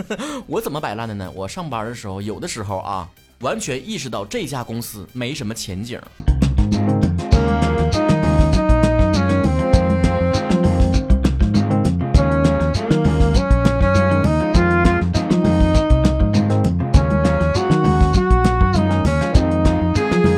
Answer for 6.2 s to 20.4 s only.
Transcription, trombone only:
7.34 7.90 A#3 loud
7.96 8.51 D#4 loud
8.56 9.18 D#4 loud
9.16 9.47 C#4 loud
9.45 11.25 C4 medium
12.17 12.72 C#4 loud
12.77 13.39 A#3 medium
13.38 13.81 C#4 loud
13.82 14.28 C#4 loud
14.26 14.57 D#4 loud
14.56 14.85 F4 loud
14.86 14.99 F4 loud
15.15 16.61 D#4 medium
16.97 17.58 C#4 loud
17.57 18.16 F#4 medium
18.16 18.79 F#4 loud
18.77 19.06 D#4 loud
19.08 19.38 C#4 medium
19.37 19.96 D#4 medium
19.97 20.37 G#4 medium

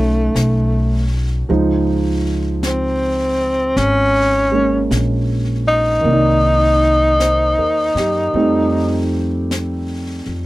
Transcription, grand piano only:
0.00 1.48 F#3 soft
0.00 1.49 A3 soft
0.00 1.50 C#4 soft
0.00 1.49 D#4 soft
1.49 6.06 F3 soft
1.49 4.50 G#3 soft
1.49 6.06 D#4 medium
1.49 6.06 C5 soft
4.52 6.05 G#3 soft
4.52 6.03 A#3 soft
4.52 6.07 C#4 soft
6.01 8.33 D#3 medium
6.01 8.34 A#3 soft
6.08 8.34 D#4 medium
6.08 8.36 D5 soft
7.21 7.92 C5 soft
7.58 8.18 A#4 soft
7.96 8.56 G4 soft
8.34 10.46 G3 soft
8.34 10.46 A3 soft
8.34 10.46 C4 soft
8.34 10.46 D#4 soft

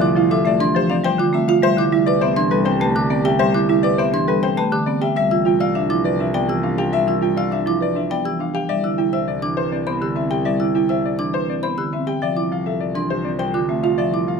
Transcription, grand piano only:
0.17 0.35 F5 medium
0.31 0.50 E5 medium
0.47 0.65 D5 medium
0.76 0.94 C5 loud
0.91 1.09 D5 medium
1.05 1.24 C5 medium
1.34 1.53 E5 medium
1.48 1.67 F5 medium
1.63 1.82 C5 loud
1.92 2.11 E5 medium
2.06 2.26 D5 loud
2.21 2.41 C5 medium
2.51 2.70 B4 loud
2.65 2.85 C5 medium
2.80 3.00 B4 medium
3.10 3.29 D5 medium
3.25 3.44 E5 medium
3.39 3.59 C5 loud
3.69 3.88 E5 medium
3.83 4.03 D5 loud
3.98 4.17 C5 medium
4.28 4.47 B4 loud
4.43 4.62 C5 medium
4.57 4.76 B4 medium
4.86 5.06 D5 medium
5.02 5.15 E5 medium
5.16 5.35 E5 loud
5.46 5.65 G5 medium
5.61 5.79 F5 medium
5.75 5.94 E5 medium
6.05 6.24 D5 loud
6.20 6.38 E5 medium
6.35 6.53 D5 medium
6.63 6.82 F5 medium
6.78 6.97 G5 medium
6.93 7.12 E5 loud
7.22 7.41 G5 medium
7.37 7.56 F5 medium
7.53 7.71 E5 medium
7.82 8.00 D5 medium
7.96 8.15 E5 medium
8.11 8.30 D5 medium
8.41 8.59 F5 medium
8.55 8.73 G5 medium
8.69 8.88 D5 medium
8.98 9.17 G5 medium
9.13 9.32 E5 medium
9.28 9.47 D5 medium
9.57 9.76 C5 medium
9.72 9.91 D5 medium
9.87 10.06 C5 medium
10.16 10.35 E5 medium
10.31 10.50 G5 medium
10.46 10.65 D5 medium
10.75 10.94 G5 medium
10.90 11.09 E5 medium
11.05 11.24 D5 medium
11.34 11.53 C5 medium
11.49 11.68 D5 medium
11.63 11.82 C5 medium
11.93 12.12 E5 medium
12.07 12.26 G5 medium
12.23 12.41 D5 medium
12.52 12.71 F5 medium
12.66 12.85 E5 medium
12.81 13.00 D5 medium
13.10 13.29 C5 medium
13.25 13.44 D5 medium
13.39 13.58 C5 medium
13.69 13.88 E5 medium
13.83 14.03 F5 medium
13.98 14.17 D5 medium
14.28 14.39 F5 medium

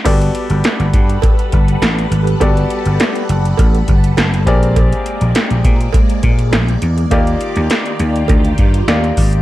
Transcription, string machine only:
0.05 4.43 G3 medium
0.05 4.43 A4 medium
0.05 4.43 B4 loud
0.05 4.43 F#5 medium
4.47 7.09 G#3 medium
4.47 7.09 A#3 medium
4.47 9.41 D5 loud
7.11 9.41 D#3 medium
7.11 9.41 F4 medium
7.11 9.41 G4 loud

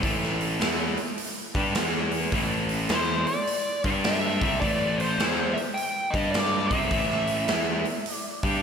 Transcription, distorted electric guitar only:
0.03 0.60 A2 medium
0.03 0.59 E3 medium
0.03 0.61 A3 loud
0.60 0.96 E3 medium
0.60 0.97 B3 medium
0.60 0.97 E4 medium
1.55 1.76 G3 medium
1.55 1.76 D4 loud
1.55 1.75 G4 loud
1.75 2.32 E3 medium
1.75 2.32 B3 medium
1.75 2.32 E4 loud
2.33 2.90 A2 medium
2.33 2.90 E3 medium
2.33 2.90 A3 loud
2.91 3.27 E3 medium
2.91 3.27 B3 medium
2.91 3.27 E4 medium
3.85 4.41 G3 medium
3.85 4.41 D4 medium
3.85 4.42 G4 loud
4.43 4.62 C3 medium
4.43 4.62 G3 medium
4.43 4.62 C4 medium
4.63 5.19 A2 medium
4.63 5.18 E3 medium
4.63 5.20 A3 loud
5.19 5.55 E3 medium
5.19 5.56 B3 medium
5.19 5.56 E4 loud
6.15 6.71 G3 loud
6.15 6.71 D4 loud
6.15 6.71 G4 loud
6.72 6.91 C3 medium
6.72 6.91 G3 medium
6.72 6.92 C4 medium
6.92 7.48 A2 loud
6.92 7.47 E3 loud
6.92 7.49 A3 loud
7.48 7.85 E3 loud
7.48 7.85 B3 medium
7.48 7.86 E4 loud
8.44 8.62 G3 loud
8.44 8.62 D4 loud
8.44 8.62 G4 loud

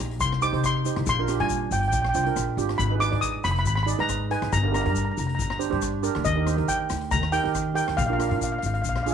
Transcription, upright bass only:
0.00 0.21 A#1 medium
0.21 0.46 C2 loud
0.53 0.87 C3 medium
0.97 1.04 C2 loud
1.07 1.41 A#1 loud
1.40 1.65 A#2 medium
1.71 1.93 G1 loud
1.93 2.10 A#1 loud
2.15 2.34 C2 medium
2.36 2.55 A#1 medium
2.57 2.77 G#1 medium
2.79 3.14 G#1 loud
3.12 3.37 G#2 loud
3.45 3.66 F1 loud
3.66 3.92 G#1 loud
3.99 4.33 G#2 medium
4.42 4.50 G#1 loud
4.53 4.87 G1 loud
4.85 5.10 G2 loud
5.18 5.39 F1 medium
5.39 5.65 G1 loud
5.72 6.06 G2 loud
6.16 6.24 D2 loud
6.25 6.60 D#2 loud
6.58 6.83 D#3 medium
6.90 7.13 D2 medium
7.11 7.37 D#2 loud
7.45 7.79 D#3 medium
7.88 7.96 D#2 loud
7.98 8.33 A#1 loud
8.31 8.56 A#2 medium
8.63 8.85 G#1 medium
8.85 9.11 A#1 loud

